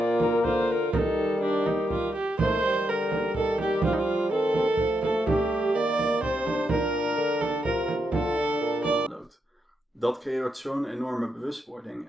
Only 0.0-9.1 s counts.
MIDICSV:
0, 0, Header, 1, 6, 480
1, 0, Start_track
1, 0, Tempo, 486224
1, 919, Time_signature, 3, 2, 24, 8
1, 2839, Tempo, 477327
1, 9063, End_track
2, 0, Start_track
2, 0, Title_t, "Recorder"
2, 0, Program_c, 0, 74
2, 0, Note_on_c, 0, 74, 91
2, 197, Note_off_c, 0, 74, 0
2, 205, Note_on_c, 0, 70, 95
2, 432, Note_on_c, 0, 72, 93
2, 447, Note_off_c, 0, 70, 0
2, 670, Note_off_c, 0, 72, 0
2, 670, Note_on_c, 0, 72, 81
2, 709, Note_on_c, 0, 70, 88
2, 718, Note_off_c, 0, 72, 0
2, 911, Note_off_c, 0, 70, 0
2, 917, Note_on_c, 0, 70, 93
2, 963, Note_on_c, 0, 69, 101
2, 973, Note_off_c, 0, 70, 0
2, 1404, Note_on_c, 0, 67, 76
2, 1418, Note_off_c, 0, 69, 0
2, 2124, Note_off_c, 0, 67, 0
2, 2368, Note_on_c, 0, 72, 80
2, 2808, Note_off_c, 0, 72, 0
2, 2858, Note_on_c, 0, 70, 57
2, 3321, Note_off_c, 0, 70, 0
2, 3341, Note_on_c, 0, 70, 60
2, 3381, Note_on_c, 0, 69, 65
2, 3391, Note_off_c, 0, 70, 0
2, 3567, Note_off_c, 0, 69, 0
2, 3580, Note_on_c, 0, 67, 65
2, 3807, Note_off_c, 0, 67, 0
2, 3819, Note_on_c, 0, 65, 68
2, 4276, Note_off_c, 0, 65, 0
2, 4283, Note_on_c, 0, 69, 71
2, 4991, Note_off_c, 0, 69, 0
2, 4999, Note_on_c, 0, 70, 65
2, 5040, Note_on_c, 0, 69, 71
2, 5050, Note_off_c, 0, 70, 0
2, 5240, Note_on_c, 0, 67, 64
2, 5255, Note_off_c, 0, 69, 0
2, 5717, Note_off_c, 0, 67, 0
2, 5723, Note_on_c, 0, 75, 67
2, 5762, Note_on_c, 0, 74, 73
2, 5772, Note_off_c, 0, 75, 0
2, 6196, Note_off_c, 0, 74, 0
2, 6204, Note_on_c, 0, 72, 75
2, 6676, Note_off_c, 0, 72, 0
2, 6684, Note_on_c, 0, 70, 80
2, 7389, Note_off_c, 0, 70, 0
2, 7409, Note_on_c, 0, 69, 70
2, 7628, Note_off_c, 0, 69, 0
2, 7634, Note_on_c, 0, 70, 72
2, 7873, Note_off_c, 0, 70, 0
2, 8117, Note_on_c, 0, 69, 76
2, 8798, Note_off_c, 0, 69, 0
2, 8832, Note_on_c, 0, 74, 77
2, 8892, Note_off_c, 0, 74, 0
2, 9063, End_track
3, 0, Start_track
3, 0, Title_t, "Viola"
3, 0, Program_c, 1, 41
3, 0, Note_on_c, 1, 65, 76
3, 429, Note_off_c, 1, 65, 0
3, 435, Note_on_c, 1, 65, 69
3, 917, Note_on_c, 1, 63, 64
3, 932, Note_off_c, 1, 65, 0
3, 1354, Note_off_c, 1, 63, 0
3, 1389, Note_on_c, 1, 62, 88
3, 1638, Note_on_c, 1, 63, 67
3, 1652, Note_off_c, 1, 62, 0
3, 1868, Note_off_c, 1, 63, 0
3, 1874, Note_on_c, 1, 65, 81
3, 2112, Note_off_c, 1, 65, 0
3, 2118, Note_on_c, 1, 67, 71
3, 2356, Note_off_c, 1, 67, 0
3, 2366, Note_on_c, 1, 72, 93
3, 2855, Note_on_c, 1, 70, 78
3, 2870, Note_off_c, 1, 72, 0
3, 3323, Note_off_c, 1, 70, 0
3, 3329, Note_on_c, 1, 69, 81
3, 3561, Note_off_c, 1, 69, 0
3, 3574, Note_on_c, 1, 67, 76
3, 3804, Note_off_c, 1, 67, 0
3, 3814, Note_on_c, 1, 65, 73
3, 3900, Note_on_c, 1, 63, 64
3, 3915, Note_off_c, 1, 65, 0
3, 3957, Note_on_c, 1, 65, 74
3, 3972, Note_off_c, 1, 63, 0
3, 4286, Note_off_c, 1, 65, 0
3, 4292, Note_on_c, 1, 69, 92
3, 4996, Note_off_c, 1, 69, 0
3, 5013, Note_on_c, 1, 69, 74
3, 5245, Note_off_c, 1, 69, 0
3, 5261, Note_on_c, 1, 67, 81
3, 5733, Note_on_c, 1, 74, 90
3, 5748, Note_off_c, 1, 67, 0
3, 6204, Note_off_c, 1, 74, 0
3, 6210, Note_on_c, 1, 72, 82
3, 6679, Note_off_c, 1, 72, 0
3, 6701, Note_on_c, 1, 70, 92
3, 7400, Note_on_c, 1, 69, 85
3, 7415, Note_off_c, 1, 70, 0
3, 7636, Note_off_c, 1, 69, 0
3, 7642, Note_on_c, 1, 70, 77
3, 7877, Note_off_c, 1, 70, 0
3, 8127, Note_on_c, 1, 69, 94
3, 8802, Note_off_c, 1, 69, 0
3, 8842, Note_on_c, 1, 74, 87
3, 9063, Note_off_c, 1, 74, 0
3, 9063, End_track
4, 0, Start_track
4, 0, Title_t, "Trombone"
4, 0, Program_c, 2, 57
4, 0, Note_on_c, 2, 58, 76
4, 756, Note_off_c, 2, 58, 0
4, 923, Note_on_c, 2, 55, 70
4, 2102, Note_off_c, 2, 55, 0
4, 2372, Note_on_c, 2, 57, 61
4, 2608, Note_on_c, 2, 55, 64
4, 2623, Note_off_c, 2, 57, 0
4, 4290, Note_on_c, 2, 60, 61
4, 4305, Note_off_c, 2, 55, 0
4, 4527, Note_off_c, 2, 60, 0
4, 4533, Note_on_c, 2, 60, 63
4, 4639, Note_off_c, 2, 60, 0
4, 4768, Note_on_c, 2, 57, 59
4, 5736, Note_on_c, 2, 58, 56
4, 5751, Note_off_c, 2, 57, 0
4, 6196, Note_on_c, 2, 60, 61
4, 6211, Note_off_c, 2, 58, 0
4, 6443, Note_on_c, 2, 62, 68
4, 6458, Note_off_c, 2, 60, 0
4, 6678, Note_off_c, 2, 62, 0
4, 6684, Note_on_c, 2, 62, 61
4, 7647, Note_on_c, 2, 65, 60
4, 7662, Note_off_c, 2, 62, 0
4, 8108, Note_off_c, 2, 65, 0
4, 8114, Note_on_c, 2, 65, 65
4, 8364, Note_on_c, 2, 62, 60
4, 8379, Note_off_c, 2, 65, 0
4, 9063, Note_off_c, 2, 62, 0
4, 9063, End_track
5, 0, Start_track
5, 0, Title_t, "Bassoon"
5, 0, Program_c, 3, 70
5, 0, Note_on_c, 3, 46, 85
5, 438, Note_on_c, 3, 50, 70
5, 453, Note_off_c, 3, 46, 0
5, 912, Note_off_c, 3, 50, 0
5, 918, Note_on_c, 3, 51, 72
5, 2100, Note_off_c, 3, 51, 0
5, 2371, Note_on_c, 3, 51, 65
5, 2849, Note_on_c, 3, 50, 59
5, 2864, Note_off_c, 3, 51, 0
5, 3324, Note_off_c, 3, 50, 0
5, 3330, Note_on_c, 3, 51, 57
5, 3798, Note_off_c, 3, 51, 0
5, 3814, Note_on_c, 3, 53, 68
5, 4280, Note_off_c, 3, 53, 0
5, 4289, Note_on_c, 3, 51, 59
5, 4763, Note_on_c, 3, 53, 57
5, 4778, Note_off_c, 3, 51, 0
5, 5250, Note_on_c, 3, 55, 65
5, 5265, Note_off_c, 3, 53, 0
5, 5720, Note_off_c, 3, 55, 0
5, 5726, Note_on_c, 3, 51, 62
5, 6197, Note_off_c, 3, 51, 0
5, 6212, Note_on_c, 3, 48, 58
5, 6680, Note_off_c, 3, 48, 0
5, 6690, Note_on_c, 3, 46, 68
5, 7158, Note_off_c, 3, 46, 0
5, 7163, Note_on_c, 3, 50, 63
5, 7645, Note_on_c, 3, 48, 63
5, 7660, Note_off_c, 3, 50, 0
5, 8116, Note_off_c, 3, 48, 0
5, 8122, Note_on_c, 3, 50, 73
5, 8591, Note_off_c, 3, 50, 0
5, 8602, Note_on_c, 3, 46, 68
5, 9063, Note_off_c, 3, 46, 0
5, 9063, End_track
6, 0, Start_track
6, 0, Title_t, "Frame drum"
6, 195, Note_on_c, 9, 64, 53
6, 294, Note_off_c, 9, 64, 0
6, 438, Note_on_c, 9, 64, 51
6, 537, Note_off_c, 9, 64, 0
6, 920, Note_on_c, 9, 64, 83
6, 1019, Note_off_c, 9, 64, 0
6, 1641, Note_on_c, 9, 64, 54
6, 1740, Note_off_c, 9, 64, 0
6, 1877, Note_on_c, 9, 64, 51
6, 1976, Note_off_c, 9, 64, 0
6, 2359, Note_on_c, 9, 64, 74
6, 2457, Note_off_c, 9, 64, 0
6, 3081, Note_on_c, 9, 64, 48
6, 3181, Note_off_c, 9, 64, 0
6, 3310, Note_on_c, 9, 64, 47
6, 3411, Note_off_c, 9, 64, 0
6, 3553, Note_on_c, 9, 64, 48
6, 3654, Note_off_c, 9, 64, 0
6, 3785, Note_on_c, 9, 64, 75
6, 3886, Note_off_c, 9, 64, 0
6, 4512, Note_on_c, 9, 64, 50
6, 4612, Note_off_c, 9, 64, 0
6, 4745, Note_on_c, 9, 64, 49
6, 4846, Note_off_c, 9, 64, 0
6, 5003, Note_on_c, 9, 64, 48
6, 5104, Note_off_c, 9, 64, 0
6, 5247, Note_on_c, 9, 64, 74
6, 5348, Note_off_c, 9, 64, 0
6, 5972, Note_on_c, 9, 64, 47
6, 6072, Note_off_c, 9, 64, 0
6, 6207, Note_on_c, 9, 64, 49
6, 6307, Note_off_c, 9, 64, 0
6, 6451, Note_on_c, 9, 64, 48
6, 6552, Note_off_c, 9, 64, 0
6, 6677, Note_on_c, 9, 64, 72
6, 6778, Note_off_c, 9, 64, 0
6, 7400, Note_on_c, 9, 64, 49
6, 7500, Note_off_c, 9, 64, 0
6, 7640, Note_on_c, 9, 64, 51
6, 7740, Note_off_c, 9, 64, 0
6, 7876, Note_on_c, 9, 64, 46
6, 7977, Note_off_c, 9, 64, 0
6, 8111, Note_on_c, 9, 64, 74
6, 8212, Note_off_c, 9, 64, 0
6, 8841, Note_on_c, 9, 64, 49
6, 8942, Note_off_c, 9, 64, 0
6, 9063, End_track
0, 0, End_of_file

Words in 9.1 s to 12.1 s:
loopt. Dat creëert zo'n enorme bewustwording.